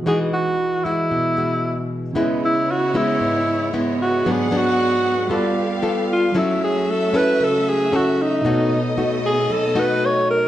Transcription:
<<
  \new Staff \with { instrumentName = "String section" } { \time 4/4 \key cis \minor \tempo 4 = 114 << { r1 | <e' cis''>1 | <gis' fis''>2 <a' f''>2 | <fis' e''>1 |
<a' dis''>1 | } \\ { r1 | b1~ | b2 g'2 | a1 |
b1 | } >> }
  \new Staff \with { instrumentName = "Alto saxophone" } { \time 4/4 \key cis \minor gis'8 fis'4 e'2 r8 | r8 e'8 fis'8 e'4. r8 fis'8 | gis'8 fis'4. r4. f'8 | e'8 gis'8 a'8 b'8 a'8 gis'8 fis'8 dis'8~ |
dis'4 r8 gis'8 a'8 b'8 cis''8 ais'8 | }
  \new Staff \with { instrumentName = "Tine electric piano" } { \time 4/4 \key cis \minor <e fis' gis' b' dis''>1 | <cis e' gis' b' dis''>1 | <fis' gis' b' d''>2 <g f' a' b' d''>2 | <fis e' a' cis''>1 |
<b, dis' fis' a' cis''>1 | }
  \new Staff \with { instrumentName = "Nylon-string guitar" } { \time 4/4 \key cis \minor << { <gis dis' fis'>4 r8 <gis fis'>4 <gis fis'>4. | <gis b e'>4 r8 <gis b e'>4. <gis b e'>4 | <fis b d'>8 <fis b d'>4. <b f' a'>8 r8 <b f' a'>4 | <cis' e' a'>4. <cis' e' a'>4. <cis' e' a'>4 |
<a dis' fis'>8 r8 <a dis' fis'>4. <a dis' fis'>4. | } \\ { e2 b,2 | cis2 gis,2 | gis,2 g2 | fis2 cis2 |
b,2 fis2 | } >> }
>>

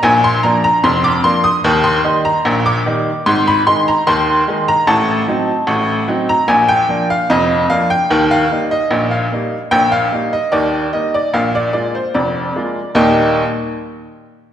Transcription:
<<
  \new Staff \with { instrumentName = "Upright piano" } { \time 2/4 \key ees \major \tempo 4 = 74 aes''16 c'''16 bes''16 bes''16 c'''16 d'''16 c'''16 ees'''16~ | ees'''16 c'''8 bes''8 d'''8. | c'''16 ces'''16 c'''16 bes''16 c'''8. bes''16 | a''4.~ a''16 bes''16 |
aes''16 g''8 f''16 ees''8 f''16 g''16~ | g''16 f''8 ees''8 f''8. | g''16 f''8 ees''16 d''8 ees''16 d''16 | f''16 d''16 d''16 c''16 d''4 |
<ees, bes, g bes ees' g' ees''>8 r4. | }
  \new Staff \with { instrumentName = "Upright piano" } { \clef bass \time 2/4 \key ees \major <bes,, bes,>8 <f bes d'>8 <f,, f,>8 <f bes d'>8 | <ees, ees>8 <ees g ees'>8 <bes,, bes,>8 <ees g ees'>8 | <aes,, aes,>8 <ees aes ees'>8 <ees, ees>8 <ees aes ees'>8 | <a,, a,>8 <fis c' ees'>8 <a,, a,>8 <fis c' ees'>8 |
<bes,, bes,>8 <f bes d'>8 <f,, f,>8 <f bes d'>8 | <ees, ees>8 <g bes ees'>8 <bes,, bes,>8 <g bes ees'>8 | <bes,, bes,>8 <g bes ees'>8 <ees, ees>8 <g bes ees'>8 | <bes,, bes,>8 <aes bes f'>8 <f,, f,>8 <aes bes f'>8 |
r2 | }
>>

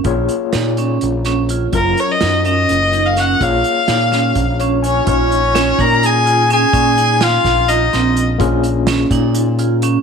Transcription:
<<
  \new Staff \with { instrumentName = "Violin" } { \time 7/8 \key des \major \tempo 4 = 126 r2. r8 | bes'8 des''16 ees''8. ees''4~ ees''16 f''16 ges''8 | f''2~ f''8 r8 des''8 | des''4. bes''8 aes''4 aes''8~ |
aes''4 f''4 ees''4 r8 | r2. r8 | }
  \new Staff \with { instrumentName = "Flugelhorn" } { \time 7/8 \key des \major r2. r8 | r2. r8 | r2. des'8 | des'4. bes'8 aes'4 aes'8~ |
aes'4 f'4 ees'4 r8 | r2. r8 | }
  \new Staff \with { instrumentName = "Tine electric piano" } { \time 7/8 \key des \major << { r2. r8 | r2. r8 | r2 r8 des''8 aes''8 | r2. r8 |
r2. r8 | r2. r8 | } \\ { <bes f' aes' des''>2.~ <bes f' aes' des''>8 | <ges des' f' bes'>2.~ <ges des' f' bes'>8 | <bes f' aes' des''>2.~ <bes f' aes' des''>8 | <des' ees' f'>2.~ <des' ees' f'>8~ |
<des' ees' f'>2.~ <des' ees' f'>8 | <bes des' f' aes'>2.~ <bes des' f' aes'>8 | } >> }
  \new Staff \with { instrumentName = "Vibraphone" } { \time 7/8 \key des \major f'4 ees'8 des'4 des'8 f'8 | f'4 ees'8 des'4 ees'8 des'8 | f'4 ees'8 des'4 des'8 f'8 | f'4 des'8 ees'4 f'8 des'8 |
des'8 ees'8 f'4 f'8 c'4 | f'4 des'8 ees'4 f'8 des'8 | }
  \new Staff \with { instrumentName = "Picked electric bass" } { \clef bass \time 7/8 \key des \major bes,,8 r8 bes,4 bes,,4. | ges,,8 r8 ges,4 ges,,4. | bes,,8 r8 bes,4 bes,,4. | bes,,4. bes,2 |
bes,4. bes,,4 bes,,4 | bes,,4. bes,2 | }
  \new DrumStaff \with { instrumentName = "Drums" } \drummode { \time 7/8 <hh bd>8 hh8 <hh sn>8 hh8 hh8 <hh sn>8 hh8 | <hh bd>8 hh8 <hh sn>8 hh8 hh8 hh8 <hh sn>8 | <hh bd>8 hh8 <hh sn>8 <hh sn>8 <hh bd>8 hh8 hh8 | <hh bd>8 hh8 <hh sn>8 <hh bd>8 hh8 hh8 hh8 |
<hh bd>8 hh8 <hh sn>8 <hh bd sn>8 hh8 <hh sn>8 hh8 | <hh bd>8 hh8 <hh sn>8 <hh bd>8 hh8 hh8 hh8 | }
>>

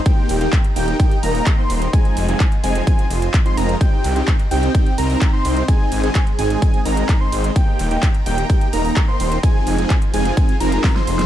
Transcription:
<<
  \new Staff \with { instrumentName = "Analog synth lead" } { \time 4/4 \key ees \major \tempo 4 = 128 g''8. g''8 r16 g''8 g''8 bes''8. c'''8. | aes''8. aes''8 r16 aes''8 aes''8 r8. c'''16 bes''8 | g''8. g''8 r16 g''8 g''8 bes''8. c'''8. | aes''8. aes''8 r16 aes''8 r8 bes''8. c'''8. |
g''8. g''8 r16 g''8 g''8 bes''8. c'''8. | aes''8. aes''8 r16 aes''8 aes''8 bes''8. c'''8. | }
  \new Staff \with { instrumentName = "Analog synth pad" } { \time 4/4 \key ees \major <ees' ees'' g'' bes''>1 | <f' c'' aes''>1 | <c' c'' g''>1 | <aes aes'>1 |
<ees' g'' bes''>1 | <f' c'' aes''>1 | }
  \new Staff \with { instrumentName = "Supersaw synth" } { \time 4/4 \key ees \major <bes ees' g'>8. <bes ees' g'>8 r16 <bes ees' g'>8 <bes g'>8 <bes ees' bes'>8. <bes ees' c''>8. | <f aes ees' aes'>8. <f aes c' ees' aes'>8 r16 <f aes c' ees' aes'>8 <aes aes'>8 r8. <f aes c' ees' c''>16 <f aes c' ees' bes'>8 | <c' ees' g'>8. <c' ees' g'>8 r16 <c' ees' g'>8 r8 <c' ees' bes'>8. <c' ees' c''>8. | <c' ees' aes'>8. <c' ees' aes'>8 r16 <c' ees' aes'>8 <c' ees' aes'>8 <c' ees' bes'>8. <c' ees' c''>8. |
<bes ees' g'>8. <bes ees' g'>8 r16 <bes ees' g'>8 <bes ees' g'>8 <bes ees' bes'>8. <bes ees' c''>8. | <f aes c' ees' aes'>8. <f aes c' ees' aes'>8 r16 <f aes c' ees' aes'>8 <f c' ees'>8 <f aes c' ees' bes'>8. <f aes c' ees' c''>8. | }
  \new Staff \with { instrumentName = "Detuned saw bass" } { \clef bass \time 4/4 \key ees \major r8 ees,,8 r8 ees,,8 r8 ees,,8 r8 ees,,8 | r8 f,,8 r8 f,,8 r8 f,,8 r8 f,,8 | r8 c,8 r8 c,8 r8 c,8 r8 c,8 | r8 aes,,8 r8 aes,,8 r8 aes,,8 r8 aes,,8 |
r8 ees,,8 r8 ees,,8 r8 ees,,8 r8 ees,,8 | r8 f,,8 r8 f,,8 r8 f,,8 r8 f,,8 | }
  \new DrumStaff \with { instrumentName = "Drums" } \drummode { \time 4/4 <hh bd cymr>8 <hho cymr>16 hh16 <hc hh bd cymr>16 hh16 <hho cymr>16 hh16 <hh bd cymr>16 hh16 <hho cymr>16 hho16 <hc hh bd cymr>8 <hho cymr>16 hh16 | <hh bd cymr>16 hh16 <hho cymr>16 hh16 <hc hh bd cymr>16 hh16 <hho cymr>16 hh16 <hh bd cymr>16 hh16 <hho cymr>16 hh16 <hc hh bd cymr>16 hh16 <hho cymr>16 hh16 | <hh bd cymr>8 <hho cymr>16 hh16 <hc hh bd cymr>16 hh16 <hho cymr>16 hh16 <hh bd cymr>16 hh16 <hho cymr>16 hho16 <hc hh bd cymr>8 <hho cymr>16 hh16 | <hh bd cymr>8 <hho cymr>16 hh16 <hc hh bd cymr>16 hh16 <hho cymr>16 hh16 <hh bd cymr>16 hh16 <hho cymr>16 hh16 <hc hh bd cymr>8 <hho cymr>16 hh16 |
<hh bd cymr>8 <hho cymr>16 hh16 <hc hh bd cymr>16 hh16 <hho cymr>16 hh16 <hh bd cymr>16 hh16 <hho cymr>16 hho16 <hc hh bd cymr>8 <hho cymr>16 hh16 | <hh bd cymr>8 <hho cymr>16 hh16 <hc hh bd cymr>16 hh16 <hho cymr>16 hh16 <hh bd cymr>16 hh16 <hho cymr>16 hh16 <hc hho bd cymr sn>16 sn16 <hho cymr>16 <hh sn>16 | }
>>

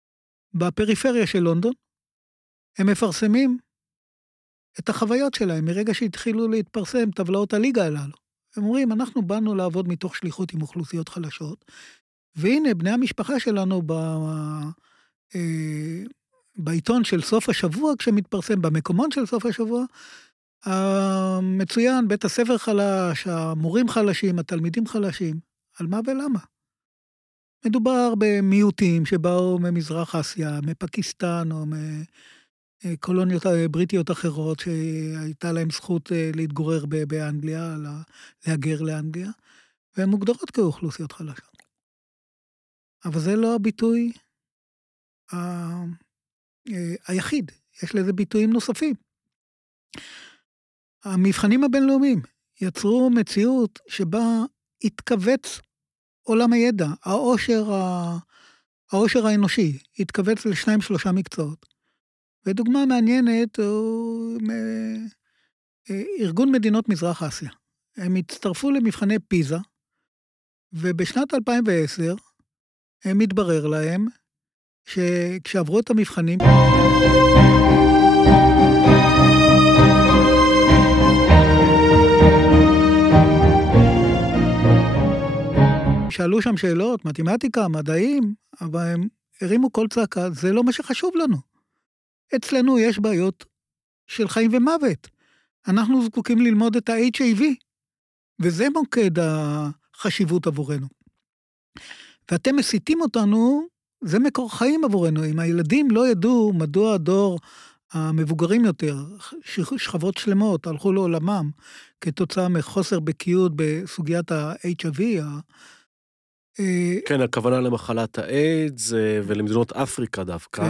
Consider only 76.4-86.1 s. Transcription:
<<
  \new Staff \with { instrumentName = "Violin section" } { \time 4/4 \key c \phrygian \tempo 4 = 99 c'''2 g''4. g''8 | ees'''2 c'''4. c'''8 | bes''2 ees''4 g''4 | f''4 ees''4 des''4 r4 | }
  \new Staff \with { instrumentName = "Viola section" } { \time 4/4 \key c \phrygian c''2 g'4. g'8 | ees''2 c''4. c''8 | bes'2 ees'4 g'4 | f'4 ees'4 des'4 r4 | }
  \new Staff \with { instrumentName = "Violin section" } { \time 4/4 \key c \phrygian <g ees'>8 <des' f'>8 <g ees'>8 <g ees'>8 <des' f'>8 r8 <g ees'>8 <des' f'>8 | <g ees'>8 <des' f'>8 <g ees'>8 <g ees'>8 <des' f'>8 r8 <g ees'>8 <des' f'>8 | <g ees'>8 <des' f'>8 <g ees'>8 <g ees'>8 <des' f'>8 r8 <g ees'>8 <des' f'>8 | <bes des'>8 <aes c'>8 <bes des'>8 <bes des'>8 <g des'>8 r8 <aes ees'>8 <g des'>8 | }
  \new Staff \with { instrumentName = "French horn section" } { \clef bass \time 4/4 \key c \phrygian << { ees'1~ | ees'1 | ees'1 | des2.~ des8 r8 | } \\ { g1~ | g1 | g1 | f2 ees4. r8 | } >> }
  \new Staff \with { instrumentName = "Cello section" } { \clef bass \time 4/4 \key c \phrygian c8 c8 c8 c8 c8 r8 c8 c8 | c8 c8 c8 c8 c8 r8 c8 c8 | ees8 ees8 ees8 ees8 ees8 r8 ees8 ees8 | bes,8 bes,8 bes,8 bes,8 des8 r8 des8 des8 | }
  \new Staff \with { instrumentName = "Double bass section" } { \clef bass \time 4/4 \key c \phrygian c,8 c,8 c,8 c,8 c,8 r8 c,8 c,8 | c,8 c,8 c,8 c,8 c,8 r8 c,8 c,8 | ees,8 ees,8 ees,8 ees,8 ees,8 r8 ees,8 ees,8 | bes,,8 bes,,8 bes,,8 bes,,8 des,8 r8 des,8 des,8 | }
>>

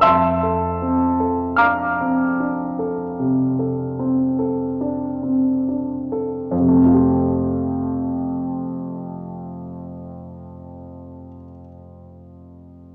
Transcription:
\new Staff \with { instrumentName = "Grand piano" } { \time 4/4 \key f \major \tempo 4 = 37 << { <e'' a'' c''' e'''>4 <f'' bes'' d''' f'''>2 r4 | <f, c a c' f' g'>1 | } \\ { f,16 a'16 c'16 a'16 d'16 c'16 d'16 a'16 c16 a'16 c'16 a'16 d'16 c'16 d'16 a'16 | r1 | } >> }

